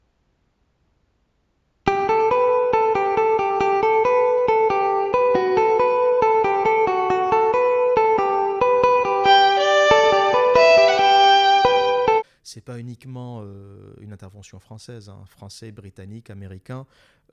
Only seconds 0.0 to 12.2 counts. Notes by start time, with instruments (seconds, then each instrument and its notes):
1.88 clean electric guitar G4
2.09 clean electric guitar A4
2.31 clean electric guitar B4
2.73 clean electric guitar A4
2.95 clean electric guitar G4
3.17 clean electric guitar A4
3.39 clean electric guitar G4
3.61 clean electric guitar G4
3.83 clean electric guitar A4
4.05 clean electric guitar B4
4.48 clean electric guitar A4
4.70 clean electric guitar G4
5.14 clean electric guitar B4
5.35 clean electric guitar F#4
5.57 clean electric guitar A4
5.80 clean electric guitar B4
6.22 clean electric guitar A4
6.44 clean electric guitar G4
6.66 clean electric guitar A4
6.87 clean electric guitar F#4
7.10 clean electric guitar F#4
7.32 clean electric guitar A4
7.54 clean electric guitar B4
7.97 clean electric guitar A4
8.19 clean electric guitar G4
8.61 clean electric guitar B4
8.84 clean electric guitar B4
9.05 clean electric guitar G4
9.26 clean electric guitar G4, violin G5
9.60 violin D5
9.91 clean electric guitar A4
10.12 clean electric guitar G4
10.34 clean electric guitar B4
10.55 clean electric guitar B4, violin E5
10.78 clean electric guitar G4
10.88 violin F#5
10.99 clean electric guitar G4, violin G5
11.65 clean electric guitar B4
12.08 clean electric guitar A4